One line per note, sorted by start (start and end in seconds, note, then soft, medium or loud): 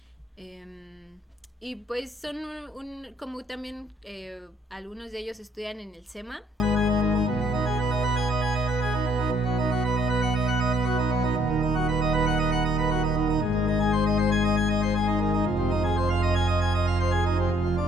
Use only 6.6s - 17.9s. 6.60 7.22 G#1 medium
6.60 7.22 G#2 medium
6.60 6.74 B4 medium
6.76 6.87 G#4 medium
6.89 7.00 D#4 medium
7.02 7.13 D#3 medium
7.15 7.25 D#4 medium
7.28 9.29 B1 medium
7.28 9.29 B2 medium
7.41 7.52 B3 medium
7.53 7.65 D#4 medium
7.66 7.77 G#4 medium
7.79 7.90 B4 medium
7.91 8.02 D#5 medium
8.03 8.15 B4 medium
8.16 8.28 G#5 medium
8.29 8.41 D#5 medium
8.42 8.53 G#5 medium
8.55 8.66 D#5 medium
8.68 8.79 B4 medium
8.81 8.93 G#4 medium
8.93 9.05 D#4 medium
9.06 9.18 B3 medium
9.19 9.30 D#4 medium
9.32 11.33 B1 medium
9.32 11.33 B2 medium
9.45 9.56 F#3 medium
9.59 9.70 D#4 medium
9.71 9.82 F#4 medium
9.84 9.95 B4 medium
9.96 10.08 D#5 medium
10.09 10.21 B4 medium
10.22 10.33 F#5 loud
10.35 10.46 D#5 medium
10.48 10.59 F#5 medium
10.60 10.72 D#5 medium
10.73 10.84 B4 medium
10.85 10.97 F#4 medium
10.98 11.10 D#4 medium
11.11 11.23 F#3 medium
11.24 11.35 D#4 medium
11.36 13.37 D#1 medium
11.36 13.37 D#2 medium
11.49 11.61 D#3 medium
11.62 11.74 D#4 medium
11.75 11.87 F#4 medium
11.89 12.00 B4 medium
12.01 12.12 D#5 medium
12.13 12.25 B4 medium
12.26 12.38 F#5 loud
12.39 12.50 D#5 medium
12.52 12.63 F#5 medium
12.65 12.76 D#5 medium
12.79 12.89 B4 medium
12.90 13.02 F#4 medium
13.04 13.15 D#4 medium
13.17 13.28 D#3 medium
13.29 13.40 D#4 medium
13.42 15.42 G#1 medium
13.42 15.42 G#2 medium
13.55 13.66 D#3 medium
13.67 13.78 D#4 medium
13.80 13.91 G#4 medium
13.93 14.04 C5 medium
14.07 14.17 D#5 medium
14.19 14.30 C5 medium
14.32 14.42 G#5 loud
14.44 14.55 D#5 medium
14.57 14.68 G#5 medium
14.70 14.81 D#5 medium
14.83 14.94 C5 medium
14.95 15.06 G#4 medium
15.07 15.19 D#4 medium
15.21 15.32 D#3 medium
15.34 15.44 D#4 medium
15.46 17.47 F1 medium
15.46 17.47 F2 medium
15.59 15.70 C3 medium
15.71 15.82 D#4 medium
15.84 15.95 G#4 medium
15.97 16.08 C5 medium
16.10 16.21 F5 medium
16.23 16.34 D#5 medium
16.35 16.47 G#5 loud
16.48 16.59 D#5 medium
16.61 16.72 G#5 medium
16.75 16.86 D#5 medium
16.87 16.98 F5 medium
17.00 17.11 C5 medium
17.11 17.23 G#4 medium
17.26 17.37 D#4 medium
17.39 17.49 C3 medium
17.51 17.87 F1 medium
17.51 17.87 F2 medium
17.64 17.76 F3 medium
17.78 17.87 D4 medium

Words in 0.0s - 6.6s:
Em, y pues son un, un- como también eh, algunos de ellos estudian en el SEMA,